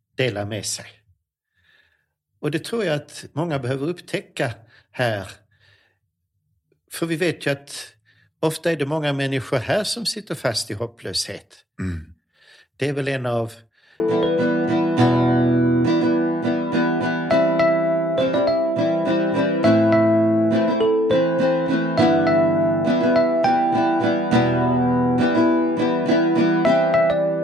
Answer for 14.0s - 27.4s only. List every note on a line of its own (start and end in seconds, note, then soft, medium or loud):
14.00 14.25 A4 medium
14.08 14.37 E3 medium
14.08 14.37 G3 medium
14.08 14.38 B3 soft
14.08 14.39 E4 soft
14.23 14.63 B4 medium
14.38 14.66 E3 medium
14.38 14.67 G3 medium
14.38 14.68 B3 medium
14.38 14.68 E4 medium
14.68 14.96 E3 medium
14.68 14.96 G3 medium
14.68 14.97 B3 medium
14.68 14.97 E4 medium
14.97 15.84 E2 medium
14.97 15.85 B2 medium
14.97 15.84 E3 medium
14.97 15.85 G3 medium
14.97 15.85 B3 medium
14.97 15.87 E4 medium
15.84 16.00 E3 medium
15.84 16.01 G3 medium
15.84 16.01 B3 medium
15.84 16.00 E4 medium
16.01 16.41 E3 soft
16.01 16.42 G3 soft
16.01 16.43 B3 soft
16.01 16.43 E4 medium
16.42 16.71 E3 medium
16.42 16.72 G3 medium
16.42 16.72 B3 medium
16.42 16.73 E4 medium
16.72 16.99 E3 medium
16.72 17.00 G3 medium
16.72 17.01 B3 medium
16.72 17.02 E4 medium
17.01 17.29 E3 medium
17.01 17.29 G3 medium
17.01 17.31 B3 medium
17.01 17.31 E4 medium
17.30 18.17 E3 medium
17.30 18.17 G3 medium
17.30 18.19 C4 medium
17.30 18.20 E4 medium
17.30 17.58 E5 loud
17.59 18.20 E5 loud
18.17 18.34 E3 medium
18.17 18.34 G3 medium
18.17 18.34 C4 medium
18.17 18.32 E4 medium
18.17 18.25 C5 medium
18.33 18.75 G3 soft
18.33 18.76 C4 soft
18.33 18.76 E4 medium
18.33 18.46 D5 medium
18.47 19.31 E5 medium
18.76 19.04 E3 soft
18.76 19.04 G3 soft
18.76 19.05 C4 medium
18.76 19.06 E4 medium
19.05 19.33 E3 medium
19.05 19.34 G3 medium
19.05 19.34 C4 medium
19.05 19.35 E4 medium
19.34 19.62 E3 medium
19.34 19.64 G3 medium
19.34 19.63 C4 medium
19.34 19.64 E4 medium
19.63 20.51 A2 medium
19.63 20.50 E3 medium
19.63 20.51 A3 medium
19.63 20.51 C4 medium
19.63 20.53 E4 medium
19.63 19.91 E5 loud
19.92 20.83 E5 loud
20.51 20.67 E3 medium
20.51 20.68 A3 medium
20.51 20.68 C4 medium
20.51 20.66 E4 medium
20.68 21.09 A3 soft
20.68 21.10 C4 soft
20.68 21.10 E4 medium
20.81 21.11 A4 medium
21.09 21.37 E3 soft
21.09 21.38 A3 medium
21.09 21.39 C4 medium
21.09 21.40 E4 medium
21.09 21.65 C5 medium
21.38 21.67 E3 medium
21.38 21.68 A3 medium
21.38 21.68 C4 medium
21.38 21.69 E4 medium
21.68 21.97 E3 medium
21.68 21.98 A3 medium
21.68 21.98 C4 medium
21.68 21.98 E4 medium
21.97 22.85 G2 medium
21.97 22.86 D3 medium
21.97 22.84 E3 medium
21.97 22.85 G3 medium
21.97 22.86 B3 medium
21.97 22.87 E4 medium
21.97 22.26 E5 medium
22.27 23.15 E5 medium
22.85 23.01 E3 medium
22.85 23.01 G3 medium
22.85 23.01 B3 medium
22.85 22.99 E4 medium
23.00 23.42 E3 soft
23.00 23.43 G3 soft
23.00 23.44 B3 soft
23.00 23.44 E4 medium
23.16 23.43 E5 medium
23.43 23.71 E3 medium
23.43 23.72 G3 medium
23.43 23.73 B3 soft
23.43 23.74 E4 medium
23.43 23.99 G5 medium
23.72 23.99 E3 medium
23.72 24.01 G3 medium
23.72 24.01 B3 medium
23.72 24.02 E4 medium
24.01 24.31 E3 medium
24.01 24.31 G3 medium
24.01 24.31 B3 medium
24.01 24.31 E4 medium
24.31 25.19 E2 medium
24.31 25.20 B2 medium
24.31 25.18 E3 medium
24.31 25.18 G3 medium
24.31 25.19 B3 medium
24.31 25.20 E4 medium
25.18 25.35 E3 medium
25.18 25.35 G3 medium
25.18 25.35 B3 medium
25.18 25.33 E4 medium
25.35 25.75 E3 soft
25.35 25.77 G3 soft
25.35 25.77 B3 medium
25.35 25.78 E4 medium
25.77 26.05 E3 medium
25.77 26.06 G3 medium
25.77 26.07 B3 medium
25.77 26.07 E4 medium
26.06 26.34 E3 medium
26.06 26.35 G3 medium
26.06 26.36 B3 medium
26.06 26.37 E4 medium
26.35 26.64 E3 medium
26.35 26.64 G3 medium
26.35 26.66 B3 medium
26.35 26.66 E4 medium
26.65 27.44 E3 medium
26.65 27.44 G3 medium
26.65 27.44 C4 medium
26.65 27.44 G4 medium
26.65 26.93 E5 loud
26.94 27.10 E5 loud
27.10 27.44 D5 medium